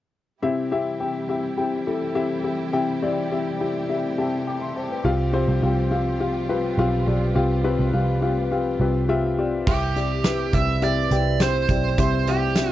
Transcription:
0.42 upright piano C3 C4 E4 G4 E5, string section C3 E3 G3 E4 G4
0.71 upright piano C4 E4 G4 E5
1.00 upright piano C4 E4 G4 G5
1.29 upright piano C4 E4 G4 E5
1.57 upright piano C4 E4 G4 G5
1.87 upright piano C4 E4 G4 A4
2.15 upright piano C4 E4 G4 E5
2.44 upright piano C4 E4 G4 E5
2.73 upright piano C3 C4 E4 G4 G5
3.02 upright piano C4 E4 G4 D5
3.31 upright piano C4 E4 G4 E5
3.61 upright piano C4 E4 G4 G5
3.89 upright piano C4 E4 G4 E5
4.18 upright piano C4 E4 G4 E5 A5
4.47 upright piano G5 D6
4.61 upright piano E5 C6
4.76 upright piano C5 A5
4.90 upright piano B4 G5
5.04 picked electric bass C2, upright piano C3 C4 F4 G4 F5, string section F3 G3 F4
5.33 upright piano C4 F4 G4 C5
5.48 picked electric bass C2
5.62 picked electric bass C2, upright piano C4 F4 G4 F5
5.91 upright piano C4 F4 G4 F5
6.20 upright piano C4 F4 G4 F5
6.49 upright piano C4 F4 G4 B4
6.78 picked electric bass B1, upright piano C4 F4 G4 F5
7.07 picked electric bass B1, upright piano C4 F4 G4 D5
7.35 picked electric bass C2, upright piano C3 C4 F4 G4 F5
7.64 upright piano C4 F4 G4 B4
7.79 picked electric bass C2
7.93 picked electric bass C2, upright piano C4 F4 G4 F5
8.22 upright piano C4 F4 G4 F5
8.51 upright piano C4 F4 G4 F5
8.80 picked electric bass C2, upright piano C4 F4 G4 B4
9.09 upright piano C4 F4 G4 E5
9.38 upright piano C4 F4 G4 D5
9.67 picked electric bass C2, upright piano C3 C4 E4 G4 E5, lead electric guitar G4, kick, crash
9.96 upright piano C4 E4 G4 D5, closed hi-hat
10.24 upright piano C4 E4 G4 B4, snare, closed hi-hat
10.53 picked electric bass C2, upright piano C4 E4 G4 E5, lead electric guitar E5, kick, closed hi-hat
10.82 upright piano C4 E4 G4 E5, lead electric guitar D5, closed hi-hat
11.11 picked electric bass C2, upright piano C4 E4 G4 G5, closed hi-hat
11.40 upright piano C4 E4 G4 C5, lead electric guitar C5, snare, closed hi-hat
11.69 picked electric bass B1, upright piano C4 E4 G4 D5, kick, closed hi-hat
11.98 picked electric bass C2, upright piano C3 C4 E4 G4 E5, lead electric guitar C5, kick, closed hi-hat
12.27 upright piano C4 E4 G4 E5, lead electric guitar G4, closed hi-hat
12.56 upright piano C4 E4 G4 E5, snare, closed hi-hat
12.70 lead electric guitar F4

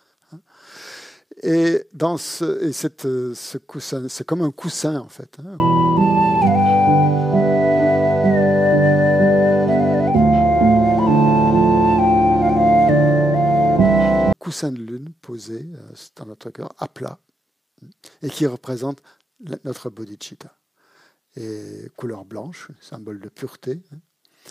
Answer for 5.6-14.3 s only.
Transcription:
Already playing: harmonium E2 A2 G3, felt piano E2 B2 E3 B3, flute B5
5.97 felt piano G3, flute A5
6.41 harmonium G2 D3 B3, felt piano G2, flute G5
6.47 flute F5
6.55 flute G5
6.87 felt piano D3
7.32 felt piano G3, flute E5
7.79 felt piano D4
8.24 felt piano G3, flute D5
8.72 felt piano D3
9.20 felt piano G3
9.67 felt piano B3, flute E5
9.79 flute F5
9.84 flute E5
9.94 flute D5
10.00 flute E5
10.07 flute G5
10.13 harmonium D2 A2 F3, felt piano D2, flute F5
10.61 felt piano A2
10.98 flute B5
11.07 felt piano D3, flute A5
11.52 felt piano F3, flute A5
11.98 flute G5
12.42 flute F5
12.49 flute G5
12.56 flute F5
12.89 felt piano D3, flute D5
13.34 flute F5
13.76 felt piano C2, harmonium D3 E3 C4, flute E5
14.26 felt piano G2

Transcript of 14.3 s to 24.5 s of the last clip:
coussin de lune posé dans notre cœur, à plat, et qui représente notre bodhicitta. Et couleur blanche, symbole de pureté. Hein.